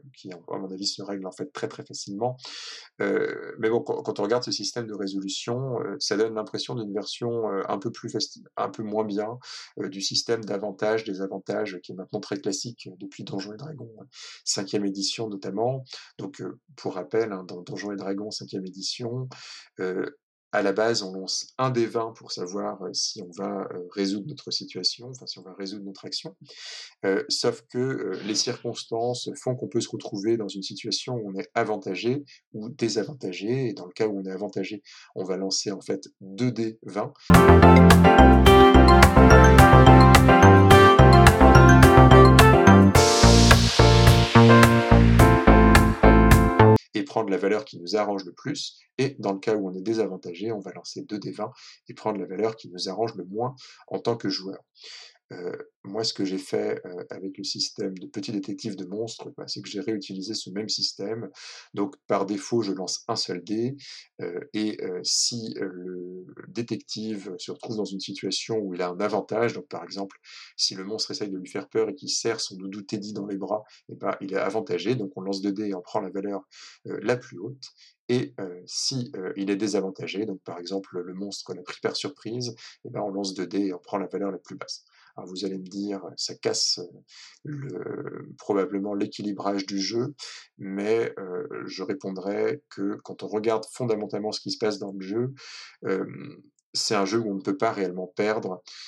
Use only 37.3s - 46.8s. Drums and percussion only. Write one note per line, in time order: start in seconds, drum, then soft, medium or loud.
37.34 cajon bass loud
37.62 cajon slap soft
37.77 cajon slap medium
37.90 cajon bass loud
37.90 cajon slap loud
38.04 cajon slap soft
38.18 cajon slap soft
38.32 cajon slap soft
38.46 cajon bass loud
38.74 cajon slap soft
38.89 cajon slap soft
39.03 cajon bass loud
39.03 cajon slap loud
39.17 cajon slap soft
39.45 cajon slap soft
39.58 cajon bass loud
39.86 cajon slap soft
40.01 cajon slap soft
40.15 cajon bass loud
40.15 cajon slap loud
40.29 cajon slap soft
40.43 cajon slap soft
40.57 cajon slap soft
40.71 cajon bass loud
40.85 cajon slap soft
40.99 cajon slap soft
41.13 cajon slap soft
41.27 cajon bass loud
41.27 cajon slap loud
41.41 cajon slap soft
41.55 cajon slap soft
41.69 cajon slap soft
41.83 cajon bass loud
42.11 cajon slap soft
42.25 cajon slap medium
42.39 cajon bass loud
42.39 cajon slap loud
42.53 cajon slap soft
42.67 cajon slap soft
42.81 cajon slap soft
42.95 cajon bass loud
43.51 cajon bass loud
43.51 cajon slap loud
44.07 cajon bass loud
44.63 cajon bass loud
44.63 cajon slap loud
45.19 cajon bass loud
45.75 cajon bass loud
45.75 cajon slap loud
46.31 cajon bass loud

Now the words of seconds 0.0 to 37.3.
qui, à mon avis, se règle en fait très très facilement. Euh, mais bon, quand, on regarde ce système de résolution, euh, ça donne l'impression d'une version euh, un peu plus un peu moins bien du système d'avantages, des avantages qui est maintenant très classique depuis Donjons et Dragons, cinquième édition notamment. Donc, pour rappel, hein, dans Donjons et Dragons cinquième édition, à la base, on lance un des 20 pour savoir euh, si on va euh, résoudre notre situation, enfin si on va résoudre notre action. Euh, sauf que les circonstances font qu'on peut se retrouver dans une situation où on est avantagé ou désavantagé. Et dans le cas où on est avantagé, on va lancer en fait 2 d 20